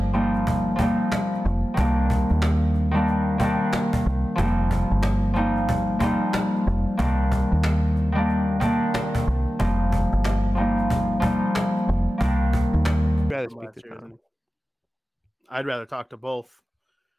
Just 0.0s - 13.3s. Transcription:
Already playing: G1 F3 G3 A#3 C4 D#4
0.13 F3 G3 A#3 C4 D#4, cajon slap
0.35 cajon slap
0.47 cajon bass
0.76 F3 G3 C4 D#4, cajon bass
0.82 A#3
1.12 cajon slap
1.34 cajon slap
1.45 F1, cajon slap
1.74 C2 D#3 G3 C4 D4, cajon bass
1.80 A#3
2.10 cajon bass
2.30 D#2, cajon slap
2.42 cajon slap
2.74 cajon slap
2.91 D#3 G3 C4 D4
2.96 A#3, cajon slap
3.08 cajon slap
3.38 D#3 G3 A#3 C4, cajon bass
3.43 D4
3.73 cajon slap
3.93 cajon bass
4.06 C2, cajon slap
4.35 F1 F3 G3 C4 D#4, cajon bass
4.41 A#3
4.71 cajon bass
4.90 G1, cajon slap
5.03 cajon slap
5.33 F3 G3 C4 D#4, cajon slap
5.38 A#3
5.56 cajon slap
5.69 cajon bass
5.99 F3 G3 A#3 C4 D#4, cajon bass
6.33 cajon slap
6.55 cajon slap
6.67 F1, cajon slap
6.97 C2 D#3 G3 A#3 C4 D4, cajon bass
7.32 cajon bass
7.52 D#2
7.63 cajon slap
7.96 cajon slap
8.12 D#3 G3 C4 D4
8.18 A#3
8.30 cajon slap
8.60 D#3 G3 A#3 C4 D4, cajon bass
8.94 cajon slap
9.15 cajon bass
9.28 C2, cajon slap
9.59 F1 F3 G3 A#3 C4 D#4, cajon bass
9.92 cajon bass
10.12 G1, cajon slap
10.24 cajon slap
10.55 F3 G3 C4 D#4, cajon slap
10.60 A#3
10.78 cajon slap
10.90 cajon bass
11.20 F3 G3 C4 D#4, cajon bass
11.24 A#3
11.55 cajon slap
11.77 cajon slap
11.89 F1, cajon slap
12.18 C2 D#3 G3 A#3 C4, cajon bass
12.23 D4
12.53 cajon bass
12.73 D#2, cajon slap
12.85 cajon slap
13.18 cajon slap

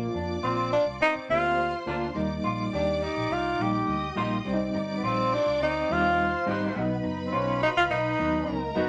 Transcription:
Already playing: A#3 D4 F4 D5 D6
0.14 F2 D4
0.43 A#1 A#3 C4 D4 F4
0.73 A#3 D4 F4
0.86 C2
1.01 C4 D#4
1.15 muted fingered electric bass stroke
1.29 D2 A#3 D4 F4 G4 C5 C6
1.86 D2 A#3 D4 F4
2.14 D#2 G3 A#3 D#4 D5 D6
2.44 A#1 F4
2.73 D#2 A#3 D4 D#4 G4
3.01 A#3 D#4 G4
3.17 A#1
3.30 C2 D#4 F4 F5
3.59 A#1 G3 A#3 D#4 G4 G5
3.87 D2 D#5 D#6
4.16 A#1 G3 A#3 D#4 F4 G4
4.45 C2 G3 C4 D4 D5 D6
4.53 D#4
4.74 G1 D#4
4.97 B3 B4
5.03 A#1 C4 D#4 F4 G4 C5
5.32 C4 D4 D#4 G4 D5
5.46 C2
5.60 D2 C4 D#4 D#5
5.89 D#2 G3 C4 D#4 F4 G4 F5
6.18 C5 C6
6.46 G#1 G3 B3 C4 D#4 G4
6.75 B1 F#3 B3 D#4 B4 B5
7.03 F#1 D#4
7.26 C4 C5
7.32 B1 B3 C#4 D#4 F4 F#4 C#5
7.61 B3 D#4 F#4 D#5
7.76 C#2 F4 F5
7.90 B1 D#4 D#5
8.18 D#2 F#3 B3 D#4 F#4
8.48 C#2 A#4 A#5
8.75 F#1 F#3 B3 D#4 F#4

